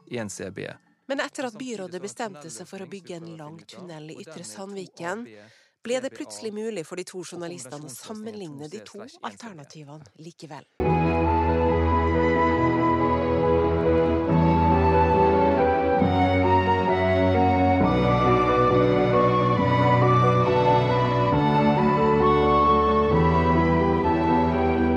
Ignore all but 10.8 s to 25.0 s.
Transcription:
<<
  \new Staff \with { instrumentName = "Flute section" } { \time 4/4 \key e \major \tempo 4 = 69 gis''8 a''8 b''2~ b''8 r8 | \key b \minor a''4. g''8 fis''8 ais''8 e''8 fis''8 | d'''4. cis'''8 b''8 d'''8 a''8 b''8 | a''8 b''8 cis'''4 b''4 a''8 g''8 | }
  \new Staff \with { instrumentName = "Violin section" } { \time 4/4 \key e \major b'4 gis'8 a'8 b'8 cis''8 b'4 | \key b \minor cis''4 a'8 b'8 ais'4 cis''4 | b'8 d''2~ d''8 e''4 | d''4 a'4 cis''8 b'8 cis''4 | }
  \new Staff \with { instrumentName = "Violin section" } { \time 4/4 \key e \major <gis' b'>8 <gis' b'>4 <gis' b'>4 <gis' b'>4 <gis' b'>8 | \key b \minor <e' cis''>8 <g' b'>8 <e' cis''>8 <g' b'>8 <ais' fis''>8 <fis' ais''>8 <ais' fis''>8 <fis' ais''>8 | <b' fis''>8 <fis' d''>8 <b' fis''>8 <fis' d''>8 <b' fis''>8 <fis' d''>8 <b' fis''>8 <fis' d''>8 | <a' fis''>8 <fis' a''>8 <a' fis''>8 <fis' a''>8 <g' e''>8 <b' g''>8 <g' e''>8 <b' g''>8 | }
  \new Staff \with { instrumentName = "Grand piano" } { \time 4/4 \key e \major e,16 e'16 gis'16 b'16 gis'16 e'16 b'16 e'16 b,16 e'16 gis'16 b'16 gis'16 e'16 b'16 e'16 | \key b \minor e,16 cis'16 g'16 b'16 g'16 cis'16 b'16 cis'16 fis,16 cis'16 fis'16 ais'16 fis'16 cis'16 ais'16 cis'16 | b,,16 d'16 fis'16 b'16 fis'16 d'16 b'16 d'16 fis,16 d'16 fis'16 b'16 fis'16 d'16 b'16 d'16 | d,16 d'16 fis'16 a'16 fis'16 d'16 a'16 d'16 e,16 b16 e'16 g'16 e'16 b16 g'16 b16 | }
  \new Staff \with { instrumentName = "Viola section" } { \time 4/4 \key e \major <b e'>8 <b e'>4 <b e'>4 <b e'>4 <b e'>8 | \key b \minor <g cis'>8 <b e'>8 <g cis'>8 <b e'>8 <fis cis'>8 ais8 <fis cis'>8 ais8 | <d d'>8 <fis b>8 <d d'>8 <fis b>8 <d d'>8 <fis b>8 <d d'>8 <fis b>8 | <a d'>8 <fis a>8 <a d'>8 <fis a>8 <e g'>8 <g e'>8 <e g'>8 <g e'>8 | }
  \new Staff \with { instrumentName = "Cello section" } { \clef bass \time 4/4 \key e \major e,4 e,4 e,4 e,4 | \key b \minor e,4 e,4 fis,4 fis,4 | b,4 b,4 b,4 b,4 | d,4 d,4 e,4 e,4 | }
>>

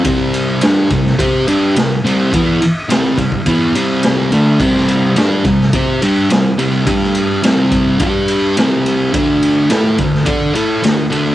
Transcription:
<<
  \new Staff \with { instrumentName = "Distorted electric guitar" } { \time 4/4 \key c \lydian \tempo 4 = 106 <c g c'>4 <g d' g'>8 <c g>8 <c' g' c''>8 <g d' g'>8 <c g>8 <c g c'>8 | <e b e'>8 r8 <c g c'>8 <c g>8 <e b e'>8 <c g c'>4 <d a d'>8 | <c g c'>4 <g d' g'>8 <c g>8 <c' g' c''>8 <g d' g'>8 <c g>8 <c g c'>8 | <g d' g'>4 <c g c'>4 <g d' g'>4 <c g c'>4 |
<d a d'>4 <a e' a'>8 <d a>8 <d' a' d''>8 <a e' a'>8 <d a>8 <d a d'>8 | }
  \new DrumStaff \with { instrumentName = "Drums" } \drummode { \time 4/4 <bd cymr>8 cymr8 <cymr sn>8 <bd cymr>16 sn16 <bd cymr>8 cymr8 <cymr sn>8 cymr8 | <bd cymr>8 cymr8 <cymr sn>8 <bd cymr>16 bd16 <bd cymr>8 cymr8 <cymr sn>8 cymr8 | <cymc bd>16 sn16 cymr8 <cymr sn>8 <bd cymr>16 sn16 <bd cymr>8 cymr8 <cymr sn>8 cymr8 | <bd cymr>16 sn16 cymr8 <cymr sn>8 <bd cymr>8 <bd cymr>8 cymr8 <cymr sn>8 cymr8 |
<bd cymr>8 cymr8 <cymr sn>8 <bd cymr>16 sn16 <bd cymr>8 cymr8 <cymr sn>8 cymr8 | }
>>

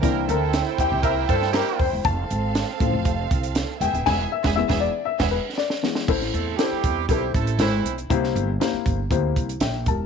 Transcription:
<<
  \new Staff \with { instrumentName = "Upright piano" } { \time 4/4 \key c \major \tempo 4 = 119 r8 bes'4 g''8 e''8 c''8 bes'8 c''8 | a''2~ a''8 r4 g''8 | gis''8 e''8 e''8 d''8 e''8 b'8 d''4 | <e' a' c''>8. r16 <e' a' c''>8. r16 <e' a' b' c''>8. r16 <e' a' c''>8. r16 |
<bes c' e' g' c''>8. r16 <bes c' e' g' c''>8. r16 <bes c' e' g' c''>8. r16 <e'' g''>8 <g' bes' a''>8 | }
  \new Staff \with { instrumentName = "Upright piano" } { \clef bass \time 4/4 \key c \major <e bes d'>8 r2. r8 | r4. <f a c'>8 r2 | r4 <e gis b>8 r2 <e gis b>8 | a,4. r2 r8 |
c4. r2 r8 | }
  \new Staff \with { instrumentName = "Violin section" } { \time 4/4 \key c \major <e' c'' g''>1 | <c' a' f''>2.~ <c' a' f''>8 <b gis' e''>8 | <b gis' e''>8 r16 <b gis' e''>8 <b gis' e''>8 r8 <b gis' e''>8 r4 r16 | r1 |
r1 | }
  \new Staff \with { instrumentName = "Horn section" } { \time 4/4 \key c \major <bes e' g' bes'>8 <a c' e' a'>4 <g c' e' g'>8 <bes e' g' bes'>8 <a d' f' a'>8 <g c' e' g'>8. r16 | r1 | r1 | r8 <a c' e' a'>8 <g c' e' g'>4 <g c' e' g'>8 <a c' e' a'>8 <e a c' e'>8. r16 |
r1 | }
  \new Staff \with { instrumentName = "Upright bass" } { \clef bass \time 4/4 \key c \major c,8 d,8. r16 e,16 c,8. g,8. r16 f,16 e,,16 | f,,8 gis,,8. r16 a,,16 f,,8. c,8. r16 e,,16 dis,,16 | e,,8 r16 e,,8 e,,8 r8 e,,8 r4 r16 | a,,8 e,8 r8 e,8 b,,8 a,,8 gis,,8 b,,8 |
c,8 g,,8 r8 g,,8 d,8 c,8 bes,,8 e,,8 | }
  \new DrumStaff \with { instrumentName = "Drums" } \drummode { \time 4/4 <hh bd>8 hh8 <hh sn>8 <hh bd>8 <hh bd>8 <hh bd>16 sn16 <hh sn>8 <hho bd>8 | <hh bd>8 hh8 <hh sn>16 sn16 <hh bd>8 <hh bd>8 <hh bd>16 hh16 <hh sn>8 hh16 hh16 | <cymc bd sn>8. <bd sn>16 r16 <bd sn>8. r16 <cymc bd sn>8. sn16 sn16 sn16 sn16 | <cymc bd>16 sn16 hh8 <hh sn>8 <hh bd>8 <hh bd>8 <hh bd>16 hh16 <hh sn>8 hh16 hh16 |
<hh bd>16 sn16 hh8 <hh sn>8 <hh bd>8 <hh bd>8 <hh bd>16 hh16 <hh sn>8 <hh bd>8 | }
>>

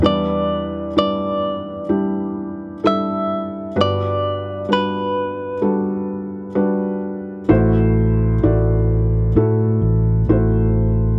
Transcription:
<<
  \new Staff \with { instrumentName = "Clean electric guitar" } { \time 4/4 \key e \minor \tempo 4 = 64 d''4 d''2 e''4 | d''4 b'2~ b'8 r8 | r1 | }
  \new Staff \with { instrumentName = "Felt piano" } { \time 4/4 \key e \minor <g d' e' b'>4 <g d' e' b'>4 <g d' e' g'>4 <g d' e' a'>4 | <g d' fis' b'>4 <g d' fis' b'>4 <g d' fis' a'>4 <g d' fis' b'>4 | <a e' fis' c''>4 <a e' fis' d''>4 <a e' fis' a'>4 <a e' fis' c''>4 | }
  \new Staff \with { instrumentName = "Felt piano" } { \clef bass \time 4/4 \key e \minor <e, e>1 | <g,, g,>1 | <a,, a,>1 | }
  \new Staff \with { instrumentName = "Fingered electric bass" } { \clef bass \time 4/4 \key e \minor r1 | r1 | a,,4 a,,4 a,8 a,,8 a,,4 | }
>>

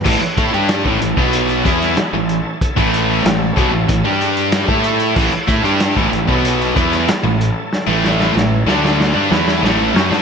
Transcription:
<<
  \new Staff \with { instrumentName = "Tonewheel organ" } { \time 4/4 \key a \mixolydian \tempo 4 = 94 <e' a' cis'' a''>1 | <a' cis'' e'' a''>2~ <a' cis'' e'' a''>16 <g' d'' g''>4 <e' a' cis'' a''>8.~ | <e' a' cis'' a''>2.~ <e' a' cis'' a''>16 <e' a' cis'' a''>8.~ | <e' a' cis'' a''>2.~ <e' a' cis'' a''>16 <e' a' cis'' a''>8. | }
  \new Staff \with { instrumentName = "Distorted electric guitar" } { \clef bass \time 4/4 \key a \mixolydian <a, e>16 r16 <a e'>16 <g d' g'>8 <a, e>16 <a, e>16 <b, fis b>8. <e b e'>8 r16 <a, e>8 r16 | r16 <a, e a>8. <a, e>8 <b, fis>16 <a, e>16 <a, e>16 <g d' g'>4 <a e' a'>8. | <a, e>16 r16 <a e'>16 <g d' g'>8 <a, e>16 <a, e>16 <b, fis b>8. <e b e'>8 r16 <a, e>8 r16 | r16 <a, e a>8. <a, e>8 <d a d'>8. <g d'>16 <e b e'>8 <a, e a>8 <fis cis'>16 <g d'>16 | }
  \new Staff \with { instrumentName = "Distorted electric guitar" } { \clef bass \time 4/4 \key a \mixolydian <a, e>16 r16 <a e'>16 <g d' g'>8 <a, e>16 <a, e>16 <b, fis b>8. <e b e'>8 r16 <a, e>8 r16 | r16 <a, e a>8. <a, e>8 <b, fis>16 <a, e>16 <a, e>16 <g d' g'>4 <a e' a'>8. | <a, e>16 r16 <a e'>16 <g d' g'>8 <a, e>16 <a, e>16 <b, fis b>8. <e b e'>8 r16 <a, e>8 r16 | r16 <a, e a>8. <a, e>8 <d a d'>8. <g d'>16 <e b e'>8 <a, e a>8 <fis cis'>16 <g d'>16 | }
  \new Staff \with { instrumentName = "Overdriven electric guitar" } { \clef bass \time 4/4 \key a \mixolydian <a, e>16 r16 <a e'>16 <g d' g'>8 <a, e>16 <a, e>16 <b, fis b>8. <e b e'>8 r16 <a, e>8 r16 | r16 <a, e a>8. <a, e>8 <b, fis>16 <a, e>16 <a, e>16 <g d' g'>4 <a e' a'>8. | <a, e>16 r16 <a e'>16 <g d' g'>8 <a, e>16 <a, e>16 <b, fis b>8. <e b e'>8 r16 <a, e>8 r16 | r16 <a, e a>8. <a, e>8 <d a d'>8. <g d'>16 <e b e'>8 <a, e a>8 <fis cis'>16 <g d'>16 | }
  \new Staff \with { instrumentName = "Fingered electric bass" } { \clef bass \time 4/4 \key a \mixolydian a,,16 r16 a,16 g,8 a,,16 a,,16 b,,8. e,8 r16 a,,8 r16 | r16 a,,8. a,,8 b,,16 a,,16 a,,16 g,4 a,8. | a,,16 r16 a,16 g,8 a,,16 a,,16 b,,8. e,8 r16 a,,8 r16 | r16 a,,8. a,,8 d,8. g,16 e,8 a,,8 fis,16 g,16 | }
  \new DrumStaff \with { instrumentName = "Drums" } \drummode { \time 4/4 <cymc bd>16 hh16 <hh bd>16 hh16 <hh sn>16 bd16 hh16 bd16 hh16 hh16 <hh bd sn>16 <hh sn>16 <hh sn>8 hh8 | <hh bd>16 <hh bd>16 hh8 <hh sn>8 <hh bd>8 <hh bd>8 hh16 hh16 <hh sn>16 bd16 hh16 hh16 | <cymc bd>16 hh16 <hh bd>16 hh16 <hh sn>16 bd16 hh16 bd16 hh16 hh16 <hh bd sn>16 <hh sn>16 <hh sn>8 hh8 | sn8 sn16 sn16 sn8 sn16 sn16 sn8 sn16 sn16 sn8 sn16 sn16 | }
>>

